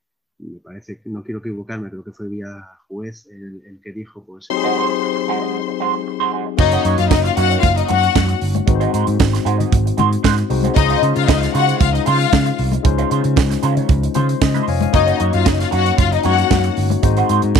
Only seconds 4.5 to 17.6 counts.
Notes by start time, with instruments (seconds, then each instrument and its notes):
Already playing: tine electric piano F#3, string section C5 C6
4.50 tine electric piano C4 D#4 G4, muted clean electric guitar stroke
4.57 tine electric piano G#4
4.64 clean electric guitar G#3 D#4 F#4 C5
4.76 clean electric guitar G#3 D#4 F#4 C5
4.90 muted clean electric guitar stroke
5.02 muted clean electric guitar stroke
5.16 muted clean electric guitar stroke
5.28 clean electric guitar G#3 D#4 F#4 C5
5.42 clean electric guitar G#3 D#4 F#4 D#5
5.68 muted clean electric guitar stroke
5.80 clean electric guitar G#3 D#4 F#4 C5
5.94 muted clean electric guitar stroke
6.07 muted clean electric guitar stroke
6.20 clean electric guitar G#3 D#4 F#4 C5
6.32 clean electric guitar G#3 D#4 F#4 C5
6.47 muted clean electric guitar stroke
6.57 picked electric bass F#1, tine electric piano A#3 C#4 D#4 F#4 C#5, string section D#4 D#5, muted clean electric guitar stroke, kick, crash, muted conga
6.72 clean electric guitar A#3 D#4 F#4 C#5, closed hi-hat
6.84 picked electric bass F#2, clean electric guitar A#3 D#4 F#4 C#5, closed hi-hat
6.98 picked electric bass F#2, string section F4 F5, muted clean electric guitar stroke, closed hi-hat
7.10 picked electric bass F#1, string section D#4 D#5, muted clean electric guitar stroke, kick, snare, high conga
7.24 string section F4 F5, muted clean electric guitar stroke, closed hi-hat
7.37 picked electric bass F#2, clean electric guitar A#3 D#4 F#4 C#5, string section F#4 F#5, closed hi-hat
7.50 clean electric guitar A#3 D#4 F#4 C#5, closed hi-hat
7.63 picked electric bass F#1, string section F4 F5, kick, closed hi-hat, muted conga
7.77 string section D#4 D#5, muted clean electric guitar stroke, closed hi-hat
7.88 picked electric bass F#2, clean electric guitar A#3 D#4 F#4 C#5, string section F#4 F#5, closed hi-hat, muted conga
8.03 muted clean electric guitar stroke, closed hi-hat
8.15 picked electric bass F#2, muted clean electric guitar stroke, kick, snare, high conga
8.28 muted clean electric guitar stroke, closed hi-hat
8.41 picked electric bass G1, open hi-hat
8.55 muted clean electric guitar stroke, closed hi-hat, high conga
8.66 picked electric bass G#1, tine electric piano G#3 C4 D#4 F#4 B4, muted clean electric guitar stroke, kick, closed hi-hat, muted conga
8.75 tine electric piano C5
8.80 clean electric guitar G#3 D#4 F#4 C5, closed hi-hat
8.93 picked electric bass G#2, clean electric guitar G#3 D#4 F#4 C5, closed hi-hat
9.07 picked electric bass G#2, muted clean electric guitar stroke, closed hi-hat
9.19 picked electric bass G#1, muted clean electric guitar stroke, kick, snare, high conga
9.33 muted clean electric guitar stroke, snare, closed hi-hat
9.45 picked electric bass G#2, clean electric guitar G#3 D#4 F#4 C5, closed hi-hat
9.59 clean electric guitar G#3 D#4 F#4 D#5, closed hi-hat, low conga
9.72 picked electric bass G#1, kick, closed hi-hat, muted conga
9.86 muted clean electric guitar stroke, closed hi-hat
9.97 picked electric bass G#2, clean electric guitar G#3 D#4 F#4 C5, closed hi-hat, muted conga, low conga
10.11 muted clean electric guitar stroke, closed hi-hat
10.23 picked electric bass G#2, clean electric guitar G#3 D#4 F#4 C5, kick, snare, high conga
10.38 muted clean electric guitar stroke, closed hi-hat
10.50 picked electric bass C2, tine electric piano G#3 C4 D#4 F#4 C5, muted clean electric guitar stroke, open hi-hat
10.63 clean electric guitar G#3 D#4 F#4 C5, closed hi-hat, high conga
10.75 picked electric bass C#2, tine electric piano G#3 C#4 D#4 F4 C5, string section D#4 D#5, muted clean electric guitar stroke, kick, closed hi-hat, muted conga
10.90 clean electric guitar G#3 D#4 F4 C5, closed hi-hat
11.01 picked electric bass C#3, clean electric guitar G#3 D#4 F4 C5, closed hi-hat
11.16 picked electric bass C#3, string section F4 F5, closed hi-hat
11.28 picked electric bass C#2, string section D#4 D#5, muted clean electric guitar stroke, kick, snare, high conga
11.41 string section F4 F5, muted clean electric guitar stroke, snare, closed hi-hat
11.54 picked electric bass C#3, clean electric guitar G#3 D#4 F4 C5, string section F#4 F#5, closed hi-hat
11.67 clean electric guitar G#3 D#4 F4 C5, closed hi-hat
11.80 picked electric bass C#2, string section F4 F5, kick, closed hi-hat, muted conga
11.94 string section D#4 D#5, muted clean electric guitar stroke, closed hi-hat
12.06 picked electric bass C#3, clean electric guitar G#3 D#4 F4 C5, string section F4 F5, closed hi-hat, muted conga
12.20 muted clean electric guitar stroke, closed hi-hat
12.32 picked electric bass C#3, muted clean electric guitar stroke, kick, snare, high conga
12.46 muted clean electric guitar stroke, closed hi-hat
12.59 picked electric bass C2, open hi-hat
12.72 muted clean electric guitar stroke, closed hi-hat, high conga
12.83 picked electric bass C#2, tine electric piano G#3 C#4 D#4 F4 C5, muted clean electric guitar stroke, kick, closed hi-hat, muted conga
12.98 clean electric guitar G#3 D#4 F4 C5, closed hi-hat
13.10 picked electric bass C#3, clean electric guitar G#3 D#4 F4 C5, closed hi-hat
13.24 picked electric bass C#3, closed hi-hat
13.36 picked electric bass C#2, muted clean electric guitar stroke, kick, snare, high conga
13.50 muted clean electric guitar stroke, snare, closed hi-hat
13.63 picked electric bass C#3, clean electric guitar G#3 D#4 F4 C5, closed hi-hat
13.77 clean electric guitar G#3 D#4 F4 C#5, closed hi-hat, low conga
13.89 picked electric bass C#2, kick, closed hi-hat, muted conga
14.03 muted clean electric guitar stroke, closed hi-hat
14.14 picked electric bass C#3, clean electric guitar G#3 D#4 F4 C5, tine electric piano C5, closed hi-hat, muted conga, low conga
14.29 muted clean electric guitar stroke, closed hi-hat
14.41 picked electric bass C#3, tine electric piano D#5, muted clean electric guitar stroke, kick, snare, high conga
14.54 clean electric guitar G#3 D#4 F4 C5, tine electric piano C5 D#5, closed hi-hat, high conga
14.67 picked electric bass F1, tine electric piano C#5 F5 G#5, muted clean electric guitar stroke, open hi-hat
14.81 tine electric piano F5 G#5, muted clean electric guitar stroke, closed hi-hat, high conga
14.93 picked electric bass F#1, tine electric piano A#3 C#4 D#4 F#4 C#5, string section D#4 D#5, muted clean electric guitar stroke, kick, closed hi-hat
15.06 clean electric guitar A#3 D#4 F#4 C#5, closed hi-hat
15.19 picked electric bass F#2, clean electric guitar A#3 D#4 F#4 C#5, closed hi-hat
15.33 picked electric bass F#2, string section F4 F5, muted clean electric guitar stroke, closed hi-hat
15.46 picked electric bass F#1, string section D#4 D#5, muted clean electric guitar stroke, kick, snare, high conga
15.59 string section F4 F5, muted clean electric guitar stroke, snare, closed hi-hat
15.71 picked electric bass F#2, clean electric guitar A#3 D#4 F#4 C#5, string section F#4 F#5, closed hi-hat
15.85 clean electric guitar A#3 D#4 C#5, closed hi-hat
15.98 picked electric bass F#1, string section F4 F5, kick, closed hi-hat, muted conga
16.12 string section D#4 D#5, muted clean electric guitar stroke, closed hi-hat
16.23 picked electric bass F#2, tine electric piano G#3 C#4 D#4 F#4 C#5, clean electric guitar A#3 D#4 F#4 C#5, string section F#4 F#5, closed hi-hat, muted conga
16.31 tine electric piano A#3
16.38 muted clean electric guitar stroke, closed hi-hat
16.51 picked electric bass F#2, kick, snare, high conga
16.64 muted clean electric guitar stroke, closed hi-hat
16.77 picked electric bass G1, open hi-hat
16.90 muted clean electric guitar stroke, closed hi-hat, high conga
17.02 picked electric bass G#1, tine electric piano G#3 C4 D#4 F#4 C5, muted clean electric guitar stroke, kick, closed hi-hat, muted conga
17.17 clean electric guitar G#3 D#4 F#4 C5, closed hi-hat
17.29 picked electric bass G#2, clean electric guitar G#3 D#4 F#4 C5, closed hi-hat
17.42 picked electric bass G#2, muted clean electric guitar stroke, closed hi-hat
17.55 picked electric bass G#1, muted clean electric guitar stroke, kick, snare, high conga